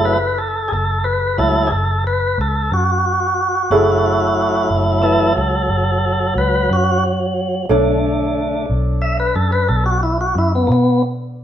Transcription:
Already playing: F#1 F#3 A3 E4 G#4 A4
0.05 B4
0.38 A4
0.68 G#4
0.72 F#1 A4
1.04 B4
1.38 C#2 F#3 A3 E4 A4
1.67 G#4
1.72 F#1 A4
2.07 B4
2.38 C#2 A4
2.71 F#2 F#4
3.70 F#1 F#3 A3 E4 G#4 A4
4.70 F#1
5.02 E3 A3 E4 A4
5.36 C#2 A4
5.69 F#1
6.35 C#2 B4
6.70 F#2 F#4
7.69 B1 D3 A3 D4 A4 C#5
8.70 B1
9.02 E5
9.20 B4
9.36 F#2 A4
9.52 B4
9.69 B1 A4
9.86 F#4
10.03 E4
10.21 F#4
10.35 F#2 E4
10.55 B3
10.67 B2 A#3
10.72 B3

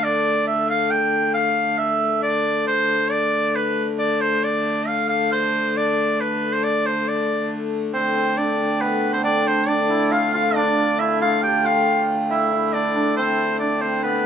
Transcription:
Already playing: D3 A3
0.04 D5
0.47 E5
0.70 F5
0.90 G5
1.34 F5
1.78 E5
2.23 D5
2.66 D3 A3 C5
3.11 D5
3.56 B4
3.98 D5
4.21 C5
4.43 D5
4.87 F5
5.09 F5
5.32 C5
5.77 D5
6.20 B4
6.53 C5
6.63 D5
6.86 C5
7.08 D5
7.94 D3 A3 C4 C5
8.16 C4
8.37 D4 D5
8.81 B3 B4
9.13 C4 C5
9.24 D4 D5
9.47 C5
9.68 D4 D5
9.90 E4
10.12 F4 F5
10.34 F4 F5
10.55 D4 D5
10.99 E4 E5
11.21 F4 F5
11.43 G4 G5
11.57 G4
11.64 F4 F5
12.30 E4 E5
12.53 E4
12.73 D4 D5
12.96 D4
13.16 D3 A3 C4 C5
13.59 D4 D5
13.81 C4 C5
14.03 B3 B4

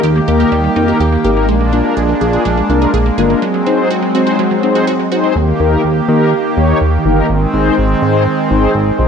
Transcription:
Already playing: D#3 A#3 G4
0.03 D#2 G4
0.16 A#3
0.28 D#2 A#3 D#4 G4 A#4
0.40 G4
0.52 D#2 G3
0.64 G3
0.76 F2 A#3 D#4 G4 A#4
0.88 G4
1.00 D#2 G4
1.12 A#3
1.24 G#1 A#3 D#4 G4 A#4
1.37 A#3
1.49 A#1 G#3 D4
1.61 G#3
1.73 A#3 D4 F4 A#4
1.97 A#1 G#4
2.09 A#3
2.21 A#1 A#3 D4 F4 G#4
2.33 G#4
2.45 A#1 G#3
2.58 G#3
2.69 C2 A#3 D4 F4 A#4
2.82 G#4
2.94 A#1 G#4
3.06 A#3
3.18 G1 A#3 D4 F4 G#4 A#4
3.30 A#3
3.42 F#3 C4
3.54 F#3
3.66 C4 D#4 G#4 C5
3.90 F#4
4.02 G#3
4.15 C4 D#4 F#4 G#4 C5
4.27 F#4
4.39 F#3
4.51 F#3
4.63 C4 D#4 G#4 C5
4.75 F#4
4.87 F#4
4.99 G#3
5.12 C4 D#4 F#4 G#4 C5
5.24 G#3
5.36 D#2 D#3 A#3 G4
5.60 D#2 A#3 D#4 G4 A#4
5.84 D#2
6.08 D#3 A#3 D#4 G4 A#4
6.57 D#2 A#3 D#4 G4 C#5
6.81 D#2
7.05 G1 A#3 D#4 G4 A#4
7.29 G#1 G#3 C4
7.54 G#1 C4 D#4 G#4 C5
7.78 G#1
8.02 G#2 C4 D#4 G#4 C5
8.50 G#1 C4 D#4 G#4 C5
8.75 G#1
8.99 A#1 C4 D#4 G#4 C5

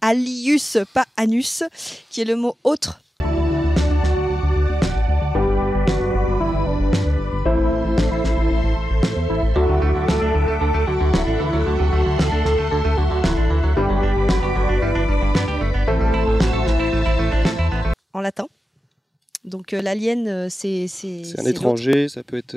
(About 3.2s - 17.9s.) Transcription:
Already playing: F#3 D4 E4 F#4 A4 D5 A5
3.24 D2 E4 F#5
3.37 D2
3.51 D2
3.64 D2
3.76 D2 D4, snare
3.90 D2 D4
4.03 D2 F#4, snare
4.16 D2
4.30 D2
4.43 D2
4.56 D2
4.69 D2
4.82 D1, snare
4.95 A1
5.08 D2
5.21 D2
5.34 G1 G3 B3 D4 G4 B4 B5
5.48 G1
5.61 G1
5.74 G1
5.87 G1 F#4, snare
6.00 G1
6.14 G1
6.27 G1
6.40 G1 E4
6.53 G1
6.66 G1 D4
6.79 G1
6.92 G2, snare
7.06 D2
7.19 G1
7.32 G1
7.45 A1 A3 C4 E4 A4 C5 E5 C6
7.58 A1
7.71 A1
7.85 A1
7.98 A1 D4, snare
8.11 A1 E4
8.24 A1 E4, snare
8.37 A1
8.51 A1
8.64 A1
8.77 A1
8.90 A1
9.03 A2, snare
9.16 E2
9.29 A1 E4
9.42 A1
9.56 D2 D3 F#3 D4 E4 F#4 A4 F#5 D6
9.69 D2 C3
9.82 D2 A3
9.95 D2 D3
10.08 D2 A2 A4, snare
10.22 D2 D4
10.35 D2 A2
10.48 D2 A3
10.61 D2 D3 A4
10.74 D2 A3
10.87 D2 D3 F#4
11.00 D2 D3
11.13 D1 F#3 E4, snare
11.27 A1 D4
11.39 D2 E3 E4
11.53 D2 F#3
11.66 D2 D3 F#4 C6
11.80 D2 C3
11.93 D2 A3
12.06 D2 D3
12.18 D2 A2 A4, snare
12.32 D2 D4
12.45 D2 A2, snare
12.58 D2 A3
12.71 D2 D3 A4
12.85 D2 A3
12.97 D2 D3 F#4
13.11 D2 D3
13.24 D1 F#3 E4, snare
13.37 A1 D4
13.51 D2 E3
13.64 D2 F#3
13.76 G1 G3 B3 D4 G4 B4 D5 B5 D6
13.90 G1 F#3
14.03 G1 D4
14.16 G1 G2
14.29 G1 D3 F#4, snare
14.43 G1 G4
14.56 G1 D3
14.69 G1 D4
14.82 G1 G3 E4
14.95 G1 D4
15.08 G1 G3 D4
15.22 G1 G2
15.35 G2 B3, snare
15.48 D2 G4
15.61 G1 A3
15.74 G1 B3
15.87 A1 A3 C4 E4 A4 C5 E5 A5 E6
16.01 A1 G3
16.14 A1 E4
16.27 A1 A2
16.40 A1 E3 F#4, snare
16.53 A1 A4
16.66 A1 E3 E4, snare
16.80 A1 E4
16.93 A1 A3
17.06 A1 E4
17.19 A1 A3
17.32 A1 D4
17.45 A2 A4, snare
17.59 E2 E4
17.72 A1 B3
17.85 A1 A3

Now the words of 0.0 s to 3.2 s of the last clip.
Alius, pas anus, qui est le mot autre